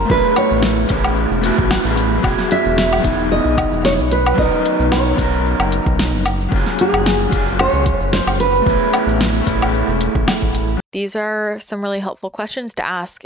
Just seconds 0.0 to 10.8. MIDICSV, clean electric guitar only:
0, 0, Header, 1, 2, 480
1, 0, Start_track
1, 0, Tempo, 535714
1, 85, Time_signature, 4, 2, 24, 8
1, 9679, End_track
2, 0, Start_track
2, 0, Title_t, "Clean electric guitar"
2, 0, Program_c, 0, 27
2, 48, Note_on_c, 0, 57, 81
2, 64, Note_on_c, 0, 59, 74
2, 83, Note_on_c, 0, 61, 75
2, 100, Note_on_c, 0, 64, 74
2, 118, Note_on_c, 0, 68, 91
2, 761, Note_off_c, 0, 57, 0
2, 769, Note_off_c, 0, 59, 0
2, 778, Note_off_c, 0, 61, 0
2, 785, Note_on_c, 0, 57, 82
2, 787, Note_off_c, 0, 64, 0
2, 792, Note_on_c, 0, 59, 71
2, 796, Note_off_c, 0, 68, 0
2, 801, Note_on_c, 0, 61, 74
2, 810, Note_on_c, 0, 64, 75
2, 818, Note_on_c, 0, 68, 88
2, 1253, Note_off_c, 0, 57, 0
2, 1257, Note_off_c, 0, 59, 0
2, 1262, Note_off_c, 0, 61, 0
2, 1266, Note_off_c, 0, 64, 0
2, 1267, Note_on_c, 0, 57, 96
2, 1270, Note_off_c, 0, 68, 0
2, 1277, Note_on_c, 0, 59, 84
2, 1286, Note_on_c, 0, 61, 83
2, 1295, Note_on_c, 0, 64, 85
2, 1300, Note_on_c, 0, 66, 104
2, 1616, Note_off_c, 0, 57, 0
2, 1621, Note_off_c, 0, 59, 0
2, 1626, Note_off_c, 0, 61, 0
2, 1630, Note_off_c, 0, 64, 0
2, 1632, Note_on_c, 0, 57, 82
2, 1633, Note_off_c, 0, 66, 0
2, 1642, Note_on_c, 0, 59, 73
2, 1646, Note_on_c, 0, 61, 69
2, 1657, Note_on_c, 0, 64, 72
2, 1665, Note_on_c, 0, 68, 86
2, 1955, Note_off_c, 0, 57, 0
2, 1959, Note_on_c, 0, 54, 84
2, 1968, Note_off_c, 0, 59, 0
2, 1974, Note_off_c, 0, 61, 0
2, 1978, Note_on_c, 0, 59, 73
2, 1979, Note_off_c, 0, 64, 0
2, 1984, Note_off_c, 0, 68, 0
2, 1993, Note_on_c, 0, 66, 78
2, 2008, Note_on_c, 0, 64, 80
2, 2025, Note_on_c, 0, 68, 92
2, 2671, Note_off_c, 0, 54, 0
2, 2681, Note_on_c, 0, 54, 79
2, 2686, Note_off_c, 0, 59, 0
2, 2693, Note_off_c, 0, 66, 0
2, 2697, Note_on_c, 0, 59, 74
2, 2701, Note_off_c, 0, 64, 0
2, 2709, Note_off_c, 0, 68, 0
2, 2716, Note_on_c, 0, 63, 74
2, 2732, Note_on_c, 0, 64, 73
2, 2749, Note_on_c, 0, 68, 88
2, 3650, Note_off_c, 0, 54, 0
2, 3658, Note_off_c, 0, 59, 0
2, 3668, Note_off_c, 0, 63, 0
2, 3676, Note_off_c, 0, 64, 0
2, 3684, Note_off_c, 0, 68, 0
2, 3889, Note_on_c, 0, 54, 77
2, 3903, Note_on_c, 0, 59, 72
2, 3919, Note_on_c, 0, 61, 79
2, 3940, Note_on_c, 0, 63, 78
2, 3957, Note_on_c, 0, 70, 91
2, 4594, Note_off_c, 0, 54, 0
2, 4605, Note_on_c, 0, 54, 80
2, 4608, Note_off_c, 0, 59, 0
2, 4615, Note_off_c, 0, 61, 0
2, 4619, Note_on_c, 0, 59, 74
2, 4627, Note_off_c, 0, 63, 0
2, 4635, Note_off_c, 0, 70, 0
2, 4638, Note_on_c, 0, 61, 73
2, 4652, Note_on_c, 0, 63, 73
2, 4673, Note_on_c, 0, 70, 92
2, 5572, Note_off_c, 0, 54, 0
2, 5579, Note_off_c, 0, 59, 0
2, 5589, Note_off_c, 0, 61, 0
2, 5596, Note_off_c, 0, 63, 0
2, 5606, Note_off_c, 0, 70, 0
2, 5812, Note_on_c, 0, 54, 80
2, 5828, Note_on_c, 0, 58, 81
2, 5839, Note_on_c, 0, 61, 72
2, 5859, Note_on_c, 0, 65, 71
2, 5874, Note_on_c, 0, 68, 94
2, 6518, Note_off_c, 0, 54, 0
2, 6529, Note_on_c, 0, 54, 78
2, 6531, Note_off_c, 0, 58, 0
2, 6536, Note_off_c, 0, 61, 0
2, 6543, Note_on_c, 0, 58, 76
2, 6546, Note_off_c, 0, 65, 0
2, 6553, Note_off_c, 0, 68, 0
2, 6561, Note_on_c, 0, 61, 71
2, 6578, Note_on_c, 0, 65, 74
2, 6592, Note_on_c, 0, 68, 95
2, 7720, Note_off_c, 0, 54, 0
2, 7723, Note_on_c, 0, 57, 79
2, 7728, Note_off_c, 0, 58, 0
2, 7737, Note_off_c, 0, 61, 0
2, 7740, Note_on_c, 0, 59, 80
2, 7746, Note_off_c, 0, 65, 0
2, 7753, Note_off_c, 0, 68, 0
2, 7757, Note_on_c, 0, 61, 76
2, 7777, Note_on_c, 0, 64, 75
2, 7788, Note_on_c, 0, 68, 94
2, 8426, Note_off_c, 0, 57, 0
2, 8433, Note_off_c, 0, 59, 0
2, 8437, Note_on_c, 0, 57, 83
2, 8454, Note_off_c, 0, 68, 0
2, 8455, Note_off_c, 0, 61, 0
2, 8458, Note_on_c, 0, 59, 76
2, 8465, Note_off_c, 0, 64, 0
2, 8470, Note_on_c, 0, 61, 74
2, 8489, Note_on_c, 0, 64, 73
2, 8501, Note_off_c, 0, 59, 0
2, 8505, Note_on_c, 0, 68, 92
2, 9635, Note_off_c, 0, 57, 0
2, 9651, Note_on_c, 0, 54, 82
2, 9652, Note_off_c, 0, 61, 0
2, 9661, Note_off_c, 0, 64, 0
2, 9669, Note_off_c, 0, 68, 0
2, 9679, Note_off_c, 0, 54, 0
2, 9679, End_track
0, 0, End_of_file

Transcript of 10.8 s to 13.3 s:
These are some really helpful questions to ask.